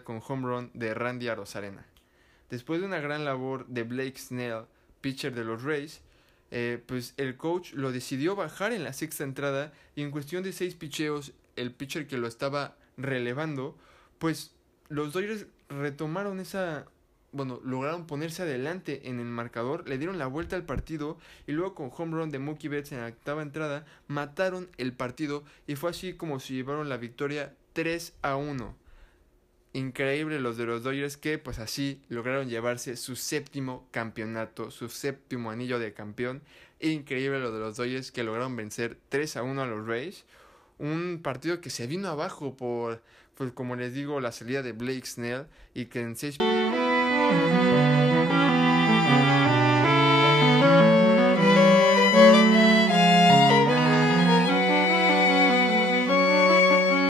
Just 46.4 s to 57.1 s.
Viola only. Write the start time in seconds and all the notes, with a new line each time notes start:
Already playing: F#4
46.72 E4
47.13 D4
47.32 C#4
47.51 B3
48.29 C#4
48.48 B3
48.88 A3
49.07 B3
49.26 C#4
49.45 D4
49.84 E4
50.42 B3
50.61 C#4
50.80 A3
51.18 B3
51.37 G3
52.14 A3
52.90 G#3
53.68 B3
54.48 C#4
54.68 D4
54.89 E4
55.09 D4
55.29 C#4
55.49 B3
55.69 A3
55.89 B3
56.09 C#4
56.29 D4
56.49 E4
56.70 D4
56.89 C#4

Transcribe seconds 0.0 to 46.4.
con home run de Randy Arozarena. Después de una gran labor de Blake Snell, pitcher de los Rays, eh, pues el coach lo decidió bajar en la sexta entrada y en cuestión de 6 picheos el pitcher que lo estaba relevando, pues los Dodgers retomaron esa bueno, lograron ponerse adelante en el marcador, le dieron la vuelta al partido y luego con home run de Mookie Betts en la octava entrada mataron el partido y fue así como se llevaron la victoria 3 a 1. Increíble los de los Dodgers que pues así lograron llevarse su séptimo campeonato, su séptimo anillo de campeón. Increíble lo de los Dodgers que lograron vencer 3 a 1 a los Rays. Un partido que se vino abajo por pues como les digo, la salida de Blake Snell y que en seis